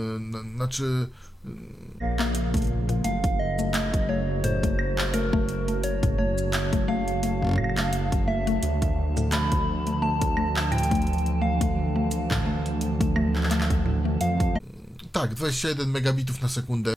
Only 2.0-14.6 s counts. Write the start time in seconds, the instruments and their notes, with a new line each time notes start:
Already playing: detuned saw bass A#1, ambient pad C#3 F3 A#3 F4 A#4, soft synth lead F5
2.00 synth arpeggio sound A#3, high woodblock
2.19 synth arpeggio sound A#3, clap
2.35 closed hi-hat
2.54 synth arpeggio sound A3, kick, closed hi-hat
2.57 closed hi-hat
2.62 closed hi-hat
2.64 closed hi-hat
2.89 synth arpeggio sound A#2, closed hi-hat
3.04 detuned saw bass F#1, synth arpeggio sound A3, soft synth lead F5, closed hi-hat
3.24 kick, closed hi-hat
3.29 ambient pad F#3
3.39 soft synth lead D#5
3.59 synth arpeggio sound A3, shaker
3.67 ambient pad F#4
3.74 synth arpeggio sound A3, clap, closed hi-hat
3.94 kick, closed hi-hat
4.09 synth arpeggio sound A3, soft synth lead C#5
4.44 synth arpeggio sound A2, soft synth lead C5, closed hi-hat
4.63 synth arpeggio sound A3, kick, closed hi-hat
4.79 high woodblock
4.98 clap
5.14 synth arpeggio sound A3, soft synth lead A#4, closed hi-hat, high woodblock
5.33 synth arpeggio sound A3, kick
5.47 ambient pad A5, closed hi-hat
5.68 synth arpeggio sound A3, closed hi-hat
5.84 soft synth lead C#5, closed hi-hat
6.03 synth arpeggio sound A2, kick, closed hi-hat
6.18 synth arpeggio sound A3, soft synth lead C#5
6.38 shaker
6.53 clap, closed hi-hat
6.73 synth arpeggio sound A3, kick, closed hi-hat
6.88 synth arpeggio sound A3, soft synth lead F5
7.08 closed hi-hat
7.23 synth arpeggio sound A3, closed hi-hat
7.42 kick
7.45 kick
7.47 kick
7.49 kick
7.51 kick
7.53 kick
7.56 synth arpeggio sound A2, kick, high woodblock
7.64 high woodblock
7.70 high woodblock
7.77 synth arpeggio sound A3, clap, closed hi-hat, high woodblock
7.81 high woodblock
7.88 high woodblock
7.93 closed hi-hat
8.12 kick, closed hi-hat
8.28 synth arpeggio sound A3, soft synth lead E5
8.47 synth arpeggio sound A3, closed hi-hat
8.63 detuned saw bass D2, ambient pad D3, closed hi-hat
8.82 ambient pad F3, synth arpeggio sound A3, kick, closed hi-hat
9.17 synth arpeggio sound A2, ambient pad E3, shaker
9.32 synth arpeggio sound A3, soft synth lead B5, clap, closed hi-hat
9.52 kick, closed hi-hat
9.87 synth arpeggio sound A3, closed hi-hat
10.02 synth arpeggio sound A3, soft synth lead A5
10.21 kick, closed hi-hat
10.37 synth arpeggio sound A3, high woodblock
10.56 clap
10.72 synth arpeggio sound A2, soft synth lead G5, closed hi-hat, high woodblock
10.78 closed hi-hat
10.83 closed hi-hat
10.91 synth arpeggio sound A3, kick, closed hi-hat
10.95 closed hi-hat
11.02 closed hi-hat
11.07 closed hi-hat
11.13 closed hi-hat
11.18 closed hi-hat
11.26 closed hi-hat
11.41 synth arpeggio sound A3, soft synth lead F5
11.61 synth arpeggio sound A3, kick, closed hi-hat
11.96 synth arpeggio sound A3
12.11 closed hi-hat, shaker
12.31 synth arpeggio sound A2, kick, clap
12.46 synth arpeggio sound A3
12.66 closed hi-hat
12.81 closed hi-hat
13.01 synth arpeggio sound A3, kick, closed hi-hat
13.16 synth arpeggio sound A3, high woodblock
13.36 clap
13.43 clap
13.51 synth arpeggio sound A3, clap, closed hi-hat
13.61 clap
13.70 kick, closed hi-hat
13.86 synth arpeggio sound A2
14.05 synth arpeggio sound A3
14.21 detuned saw bass F2, ambient pad C3, soft synth lead F5, closed hi-hat
14.40 kick, closed hi-hat
14.55 synth arpeggio sound A3, soft synth lead D#5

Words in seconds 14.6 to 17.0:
tak, 21 megabitów na sekundę